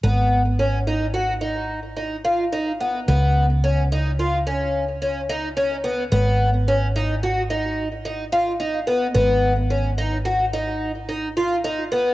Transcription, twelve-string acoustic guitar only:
X:1
M:11/8
L:1/8
Q:1/4=109
K:G#dor
V:1 name="Twelve-string acoustic guitar"
B,2 C D F D2 D E D B, | B,2 C D E C2 C D C B, | B,2 C D F D2 D E D B, | B,2 C D F D2 D E D B, |]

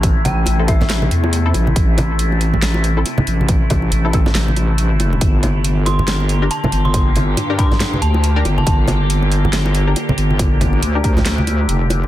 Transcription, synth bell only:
X:1
M:4/4
L:1/16
Q:"Swing 16ths" 1/4=139
K:Gdor
V:1 name="Synth bell"
z2 g3 z e4 z6 | z16 | z16 | z6 c'3 z3 a3 c'- |
c'2 z4 c'3 z a3 z2 a- | a3 z12 z | z16 |]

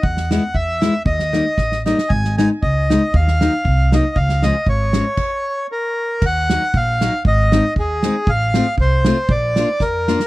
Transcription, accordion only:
X:1
M:2/4
L:1/8
Q:"Swing" 1/4=117
K:D#m
V:1 name="Accordion"
f f =e2 | d3 d | g g d2 | e3 d |
e d c2- | c2 A2 | [K:Ebm] g2 f2 | e2 A2 |
f2 =c2 | =d2 B2 |]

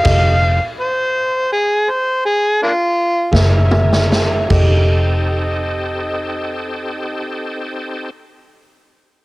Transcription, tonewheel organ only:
X:1
M:12/8
L:1/8
Q:3/8=50
K:Fmix
V:1 name="Tonewheel organ"
[CEGA]2 z6 z [_D_F_AB]3 | [B,_D=EG] [C_EGA]8- [CEGA]3 |]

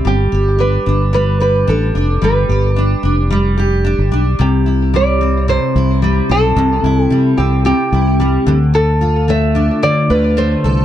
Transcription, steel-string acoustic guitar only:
X:1
M:4/4
L:1/8
Q:1/4=110
K:C
V:1 name="Steel-string acoustic guitar"
G, G D D G, G D D | G, G D D G, G D D | C, E G, C C, E G, c | C, E G, C C, E G, D, |
D, F A, D D, F A, A |]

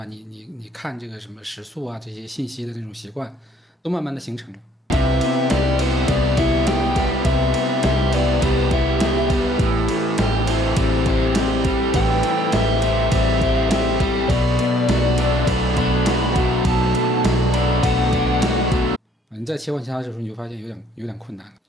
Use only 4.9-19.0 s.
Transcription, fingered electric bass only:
X:1
M:4/4
L:1/8
Q:1/4=102
K:C
V:1 name="Fingered electric bass" clef=bass
C,, z C,,2 C,,4 | C,, z C,,2 C,,4 | A,,, z A,,,2 A,,,4 | A,,, z A,,,2 A,,,4 |
B,,, z B,,,2 B,,,4 | B,,, z B,,,2 B,,,4 |]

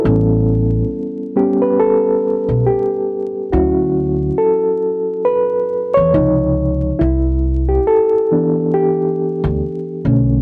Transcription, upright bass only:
X:1
M:4/4
L:1/16
Q:"Swing 16ths" 1/4=69
K:Amix
V:1 name="Upright bass" clef=bass
A,,,4 z6 z B,,, z4 | D,,4 z6 z E,, C,,4 | =C,,4 z6 z D,, z2 B,,,2 |]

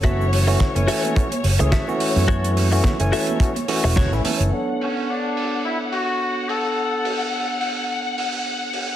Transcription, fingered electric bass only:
X:1
M:4/4
L:1/16
Q:"Swing 16ths" 1/4=107
K:Bdor
V:1 name="Fingered electric bass" clef=bass
F,,,4 z F,,, z4 F,,, C,, z3 F,,- | F,,4 z F,,, z4 z E,,,2 A,,, z F,,, | z16 | z16 |]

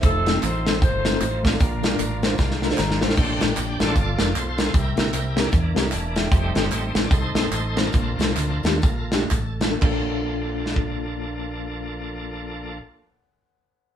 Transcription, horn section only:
X:1
M:4/4
L:1/8
Q:"Swing" 1/4=153
K:Bb
V:1 name="Horn section"
[CEA]2 [EAc]2 [EAc]3 [DFB]- | [DFB]6 z2 | z8 | z8 |
z8 | z8 | z8 | z8 |]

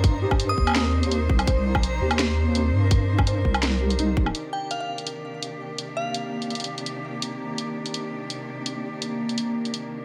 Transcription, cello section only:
X:1
M:4/4
L:1/8
Q:1/4=167
K:Cm
V:1 name="Cello section"
[C,DEc]8- | [C,DEc]8- | [C,DEc]8 | [C,E,DG]8- |
[C,E,DG]8- | [C,E,DG]8- | [C,E,DG]8 |]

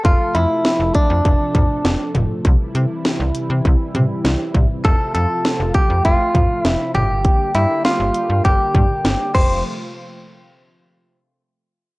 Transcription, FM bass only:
X:1
M:4/4
L:1/16
Q:1/4=100
K:F
V:1 name="FM bass" clef=bass
F,,, z F,, z2 F,,, z F,, F,,, z F,, z F,,, z F,,, z | C,, z C, z2 C,, z C, C,, z C, z C,, z C,, z | F,,, z F,, z2 F,,, z F,, F,,, z F,, z F,,, z G,,,2- | G,,, z G,, z2 G,,, z G,, G,,, z G,, z G,,, z F,,,2 |
z16 |]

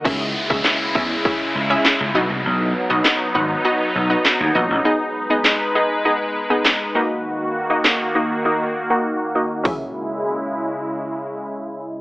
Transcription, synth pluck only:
X:1
M:4/4
L:1/16
Q:1/4=100
K:C#dor
V:1 name="Synth pluck"
[CEGe]2 z [CEGe]2 z [CEGe]2 [CEGe]2 z [CEGe]2 z [B,DFd]2- | [B,DFd]2 z [B,DFd]2 z [B,DFf]2 [B,DFd]2 z [B,DFd]2 z [B,DFd]2 | [B,DGd]2 z [B,DGd]2 z [B,DGd]2 [B,DGd]2 z [B,DGd]2 z [A,DFd]2- | [A,DFd]2 z [A,DFd]2 z [A,DFd]2 [A,DFd]2 z [A,DFf]2 z [A,DFd]2 |
[CEGe]16 |]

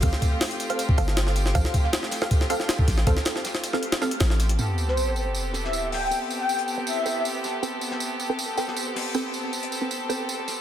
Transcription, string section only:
X:1
M:4/4
L:1/8
Q:1/4=158
K:Am
V:1 name="String section"
[A,CFG]8- | [A,CFG]8- | [A,CFG]8 | [B,CGA]8- |
[B,CGA]8- | [B,CGA]8- | [B,CGA]8 |]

